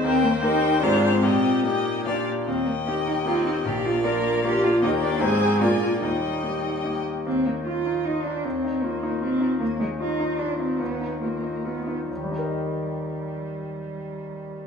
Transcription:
<<
  \new Staff \with { instrumentName = "Violin" } { \time 3/4 \key ees \major \tempo 4 = 149 g''4 g''4 f''4 | g''4 g''4 f''8 r8 | g''2. | f''2. |
g''4 aes''4 aes''4 | g''2~ g''8 r8 | r2. | r2. |
r2. | r2. | r2. | r2. | }
  \new Staff \with { instrumentName = "Violin" } { \time 3/4 \key ees \major bes'4 bes'4 c''4 | ees''4 ees''4 d''8 r8 | ees''2. | d''2. |
ees''8 d''8 c''4 d''4 | ees''2~ ees''8 r8 | r2. | r2. |
r2. | r2. | r2. | r2. | }
  \new Staff \with { instrumentName = "Grand piano" } { \time 3/4 \key ees \major ees,4 <ees' g' bes'>4 <aes, c' f' aes'>4 | bes,4 <bes ees' g'>4 <bes, bes d' f'>4 | ees,4 <bes ees' g'>4 <bes ees' g'>4 | bes,,4 <bes d' f'>4 <bes d' f'>4 |
<ees, bes ees' g'>4 <aes, c' ees' aes'>4 <bes, bes d' aes'>4 | ees,4 <bes ees' g'>4 <bes ees' g'>4 | ees,8 ees'8 f'8 ees'8 f'8 ees'8 | ees,8 ees'8 f'8 ees'8 f'8 ees'8 |
ees,8 ees'8 f'8 ees'8 f'8 ees'8 | ees,8 ees'8 f'8 ees'8 f'8 ees'8 | <ees, ees g ees' bes' ees''>2.~ | <ees, ees g ees' bes' ees''>2. | }
  \new Staff \with { instrumentName = "Cello" } { \time 3/4 \key ees \major c'8 bes8 ees'4 d'8. c'16 | c'4 bes4. r8 | c'8 bes8 g'8 ees'8 f'8 ees'8 | g'8 f'8 bes'4 g'8 f'8 |
ees'8 d'8 aes'4 f'4 | ees'2 r4 | c'8 bes8 f'4 ees'8 d'8 | c'4 bes4 c'4 |
bes8 aes8 ees'4 d'8 c'8 | ces'4 bes4 ces'4 | g2.~ | g2. | }
  \new Staff \with { instrumentName = "Viola" } { \time 3/4 \key ees \major c''2. | g'2~ g'8 r8 | r4 bes4 c'4 | bes2. |
bes4 c'4 bes4 | g2~ g8 r8 | r2. | r2. |
r2. | r2. | r2. | r2. | }
>>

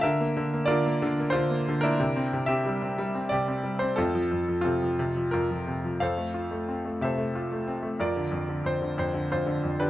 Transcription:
<<
  \new Staff \with { instrumentName = "Grand piano" } { \time 3/4 \key f \major \tempo 4 = 91 << { e''4 d''4 c''8. bes'16~ | bes'8. e''4~ e''16 d''8. c''16 | a'4 f'4 bes'4 | f''4. e''4 r8 |
d''4 c''8 c''8 c''8. b'16 | } \\ { bes'4 <f' bes'>4 f'8. <d' e'>16~ | <d' e'>8. g'4~ g'16 g'4 | <c' f'>4 <c' a'>4 f'4 | <a' c''>4. <a' c''>4. |
<f' bes'>4. r8 f'8. <d' g'>16 | } >> }
  \new Staff \with { instrumentName = "Grand piano" } { \clef bass \time 3/4 \key f \major d16 bes16 d16 bes16 d16 bes16 d16 bes16 d16 bes16 d16 bes16 | c16 c'16 c16 c'16 g16 c'16 g16 c'16 c16 c'16 g16 c'16 | f,16 f16 f,16 f16 c16 f16 c16 f16 f,16 f16 c16 f16 | f,16 a16 f'16 a16 c'16 a16 c16 a16 f'16 a16 c'16 a16 |
f,16 d16 f,16 d16 f,16 d16 f,16 d16 f,16 d16 f,16 d16 | }
>>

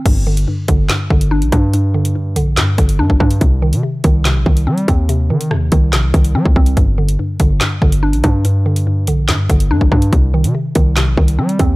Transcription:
<<
  \new Staff \with { instrumentName = "Synth pluck" } { \clef bass \time 4/4 \key g \minor \tempo 4 = 143 g,8 d8 g,8 d8 g,8 d8 d'8 d'8 | g,8 d8 g,8 d8 g,8 d8 d'8 d'8 | c8 ees8 c8 ees8 c8 ees8 c'8 c'8 | c8 ees8 c8 ees8 c8 ees8 c'8 c'8 |
g,8 d8 g,8 d8 g,8 d8 d'8 d'8 | g,8 d8 g,8 d8 g,8 d8 d'8 d'8 | c8 ees8 c8 ees8 c8 ees8 c'8 c'8 | }
  \new Staff \with { instrumentName = "808-style bass" } { \clef bass \time 4/4 \key g \minor g,,4 r8 g,,8 r8 g,,8. bes,,16 g,8~ | g,4. bes,,8 g,8 g,,8 g,16 g,,16 g,8 | c,8. c16 r8 c,8. bes,,16 c,8 g8 ees,8~ | ees,8 ees8 ees,8 c,8 bes,,16 c,16 c,8 g16 c,16 c,8 |
g,,4 r8 g,,8 r8 g,,8. bes,,16 g,8~ | g,4. bes,,8 g,8 g,,8 g,16 g,,16 g,8 | c,8. c16 r8 c,8. bes,,16 c,8 g8 ees,8 | }
  \new DrumStaff \with { instrumentName = "Drums" } \drummode { \time 4/4 <cymc hh bd>8. hh16 r8 <hh bd>8 <hc hh sn>8 bd16 hh16 r16 hh16 <hh bd>8 | hh8. hh16 r8 hh8 <hc hh sn>8 <hh bd>16 hh16 r16 bd16 bd16 hh16 | <hh bd>8. hh16 r8 <hh bd>8 <hc hh sn>8 bd16 hh16 r16 hh16 <hh bd>8 | hh8. hh16 ss8 <hh bd>8 <hc hh sn>8 <hh bd>16 hh16 r16 bd16 bd16 hh16 |
<hh bd>8. hh16 r8 <hh bd>8 <hc hh sn>8 bd16 hh16 r16 hh16 <hh bd>8 | hh8. hh16 r8 hh8 <hc hh sn>8 <hh bd>16 hh16 r16 bd16 bd16 hh16 | <hh bd>8. hh16 r8 <hh bd>8 <hc hh sn>8 bd16 hh16 r16 hh16 <hh bd>8 | }
>>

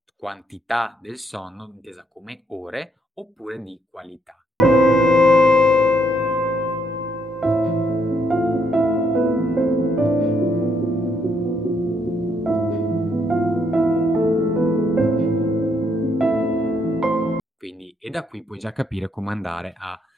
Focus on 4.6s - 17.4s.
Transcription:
<<
  \new Staff \with { instrumentName = "Alto saxophone" } { \time 6/8 \key a \minor \tempo 4. = 48 c''2~ c''16 r8. | r2. | r2. | r2. |
r2. | }
  \new Staff \with { instrumentName = "Grand piano" } { \time 6/8 \key a \minor <c' c''>4. r4. | <e' e''>4 <f' f''>8 <e' e''>8 <b b'>8 <c' c''>8 | <d' d''>2~ <d' d''>8 r8 | <e' e''>4 <f' f''>8 <e' e''>8 <a a'>8 <b b'>8 |
<c' c''>4. <e' e''>4 <c'' c'''>8 | }
  \new Staff \with { instrumentName = "Grand piano" } { \clef bass \time 6/8 \key a \minor <a,, a, e e'>2. | a,16 e16 a16 c'16 a16 c'16 a16 c'16 a16 e16 a16 e16 | a,16 a16 f16 b16 f16 b16 f16 b16 f16 a16 f16 a16 | gis,16 gis16 e16 b16 e16 b16 e16 b16 e16 gis16 e16 gis16 |
a,16 e16 a16 c'16 a16 c'16 a16 c'16 a16 e16 a16 e16 | }
>>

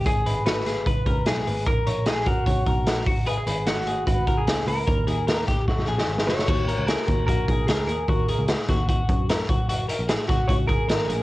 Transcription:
<<
  \new Staff \with { instrumentName = "Clean electric guitar" } { \time 4/4 \key gis \minor \tempo 4 = 150 gis'4 b'4 b'4 gis'4 | ais'4 gis'8 fis'2 r8 | b'16 gis'8. fis'4 fis'8. gis'8. ais'8~ | ais'4. r2 cis''8~ |
cis''4 ais'4 ais'4 gis'8 ais'8~ | ais'4 r2. | r4 gis'8 fis'8 cis''8 ais'4. | }
  \new Staff \with { instrumentName = "Clean electric guitar" } { \time 4/4 \key gis \minor gis'8 b'8 fis'8 gis'8 b'8 ais'8 gis'8 b'8 | ais'8 cis''8 gis'8 ais'8 cis''8 ais'4 fis'8 | gis'8 b'8 fis'8 gis'8 b'8 ais'8 gis'8 b'8 | ais'8 gis'8 ais'8 g'8 fis'8 gis'4 fis'8 |
fis'8 ais'8 gis'8 fis'8 fis'8 gis'8 ais'8 gis'8 | fis'8 gis'4 fis'8 fis'4 ais'8 fis'8 | fis'8 ais'8 gis'8 fis'8 fis'8 gis'8 ais'8 gis'8 | }
  \new Staff \with { instrumentName = "Picked electric bass" } { \clef bass \time 4/4 \key gis \minor gis,,8 gis,,4. fis,,8 cis,8 b,,8 gis,,8 | ais,,8 ais,,4. cis,8 b,,8 ais,,8 gis,,8~ | gis,,8 gis,,4. gis,,8 fis,,8 cis,8 cis,8 | dis,8 dis,4. fis,,8 ais,,8 gis,,8 fis,,8 |
dis,8. cis,8 r16 dis,8 ais,,8 b,,8 cis,8 dis,8 | dis,8. cis,8 r16 dis,4 fis,4 fis,,8~ | fis,,8. ais,,8 r16 fis,,8 cis,8 fis,,8 gis,,8 ais,,8 | }
  \new DrumStaff \with { instrumentName = "Drums" } \drummode { \time 4/4 <hh bd>8 hh8 <hh sn>8 <hh sn>8 <hh bd>8 <hh bd>8 <hh sn>8 hho8 | <hh bd>8 hh8 <hh sn>8 <hh bd>8 <hh bd>8 <hh bd>8 <hh sn>8 <hho bd>8 | hh8 hh8 <hh sn>8 hh8 <hh bd>8 <hh bd>8 <hh sn>8 hho8 | <hh bd>8 hh8 <hh sn>8 <hh bd sn>8 <bd sn>16 sn8 sn16 r16 sn16 sn16 sn16 |
<cymc bd>8 hh8 <hh sn>8 <hh bd>8 <hh bd>8 <hh bd>8 <hh sn>8 hh8 | <hh bd>8 hh8 <hh sn>8 <hh bd sn>8 <hh bd>8 <hh bd>8 <hh sn>8 <hh bd>8 | hh8 hh8 <hh sn>8 <hh bd sn>8 <hh bd>8 <hh bd>8 <hh sn>8 hh8 | }
>>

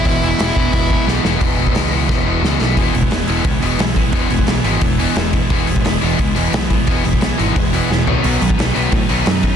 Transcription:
<<
  \new Staff \with { instrumentName = "Lead electric guitar" } { \time 4/4 \key e \major \tempo 4 = 176 <e' e''>2. r4 | r1 | r1 | r1 |
r1 | r1 | r1 | }
  \new Staff \with { instrumentName = "Overdriven electric guitar" } { \time 4/4 \key e \major <e gis b e'>8 <e gis b e'>8 <e gis b e'>8 <e gis b e'>8 <e gis b e'>8 <e gis b e'>8 <e gis b e'>8 <e gis b e'>8 | r1 | <e gis b e'>8 <e gis b e'>8 <e gis b e'>8 <e gis b e'>8 <e gis b e'>8 <e gis b e'>8 <e gis b e'>8 <e gis b e'>8 | <e gis b e'>8 <e gis b e'>8 <e gis b e'>8 <e gis b e'>8 <e gis b e'>8 <e gis b e'>8 <e gis b e'>8 <e gis b e'>8 |
<e gis b e'>8 <e gis b e'>8 <e gis b e'>8 <e gis b e'>8 <e gis b e'>8 <e gis b e'>8 <e gis b e'>8 <e gis b e'>8 | <e gis b e'>8 <e gis b e'>8 <e gis b e'>8 <e gis b e'>8 <e gis b e'>8 <e gis b e'>8 <e gis b e'>8 <b, dis fis b dis' b'>8 | <b, dis fis b dis' b'>8 <b, dis fis b dis' b'>8 <b, dis fis b dis' b'>8 <b, dis fis b dis' b'>8 <b, dis fis b dis' b'>8 <b, dis fis b dis' b'>8 <b, dis fis b dis' b'>8 <b, dis fis b dis' b'>8 | }
  \new Staff \with { instrumentName = "Overdriven electric guitar" } { \clef bass \time 4/4 \key e \major <e gis b e'>8 <e gis b e'>8 <e gis b e'>8 <e gis b e'>8 <e gis b e'>8 <e gis b e'>8 <e gis b e'>8 <e gis b e'>8 | <e gis b e'>8 <e gis b e'>8 <e gis b e'>8 <e gis b e'>8 <e gis b e'>8 <e gis b e'>8 <e gis b e'>8 <e gis b e'>8 | <e gis b>8 <e gis>8 <e gis>8 <e gis b>8 <e gis>8 <e gis b>8 <e gis>8 <e gis>8 | <e gis b>8 <e gis>8 <e gis>8 <e gis b>8 <e gis>8 <e gis b>8 <e gis>8 <e gis>8 |
<e gis b>8 <e gis>8 <e gis>8 <e gis b>8 <e gis>8 <e gis b>8 <e gis>8 <e gis>8 | <e gis b>8 <e gis>8 <e gis>8 <e gis b>8 <e gis>8 <e gis b>8 <e gis>8 <b, dis fis>8 | <b, dis fis>8 <b, dis>8 <b, dis>8 <b, dis fis>8 <b, dis>8 <b, dis fis>8 <b, dis>8 <b, dis>8 | }
  \new Staff \with { instrumentName = "Distorted electric guitar" } { \clef bass \time 4/4 \key e \major <e, b, e>8 <e, b, e>8 <e, b, e>8 <e, b, e>8 <e, b, e>8 <e, b, e>8 <e, b, e>8 <e, b, e>8 | <e, b, e>8 <e, b, e>8 <e, b, e>8 <e, b, e>8 <e, b, e>8 <e, b, e>8 <e, b, e>8 <e, b, e>8 | <e, b, e>8 <e, b,>8 <e, b,>8 <e, b, e>8 <e, b,>8 <e, b, e>8 <e, b,>8 <e, b,>8 | <e, b, e>8 <e, b,>8 <e, b,>8 <e, b, e>8 <e, b,>8 <e, b, e>8 <e, b,>8 <e, b,>8 |
<e, b, e>8 <e, b,>8 <e, b,>8 <e, b, e>8 <e, b,>8 <e, b, e>8 <e, b,>8 <e, b,>8 | <e, b, e>8 <e, b,>8 <e, b,>8 <e, b, e>8 <e, b,>8 <e, b, e>8 <e, b,>8 <b, fis b>8 | <b, fis b>8 <b, fis>8 <b, fis>8 <b, fis b>8 <b, fis>8 <b, fis b>8 <b, fis>8 <b, fis>8 | }
  \new Staff \with { instrumentName = "Picked electric bass" } { \clef bass \time 4/4 \key e \major e,,8 e,,8 e,,8 e,,8 e,,4 b,,8 e,,8 | e,,8 e,,8 cis,4 e,,8 e,,8 cis,8 b,,8 | e,,8 e,,8 e,,8 e,,8 cis,8 e,,8 b,,4 | e,,8 e,,8 b,,8 gis,,8 e,,4 e,,4 |
e,,8 e,,8 e,,8 e,,8 cis,8 e,,8 b,,4 | e,,8 e,,8 b,,8 gis,,8 e,,4 e,,8 b,,8 | b,,8 b,,8 b,,8 b,,8 a,8 b,,8 fis,4 | }
  \new DrumStaff \with { instrumentName = "Drums" } \drummode { \time 4/4 <hho bd>4 <hho sn>8 bd8 <hho bd>8 bd8 sn8 sn8 | <hho bd>8. bd16 <hho sn>4 <bd sn>4 sn8 sn8 | <hho bd>8 hho16 bd16 <hho sn>8 hho8 <hho bd>8 hho8 <hho sn>8 <hho bd>8 | <hho bd>8 hho16 bd16 <hho sn>8 hho8 <hho bd>8 hho8 <hho sn>8 <hho bd>8 |
<hho bd>8 hho16 bd16 <hho sn>8 hho8 <hho bd>8 hho8 <hho sn>8 <hho bd>8 | <hho bd>8 hho16 bd16 <hho sn>8 hho8 <hho bd>8 hho8 sn8 tomfh8 | hho8 hho16 bd16 <hho sn>8 hho8 <hho bd>8 hho8 <hho sn>8 <hho bd>8 | }
>>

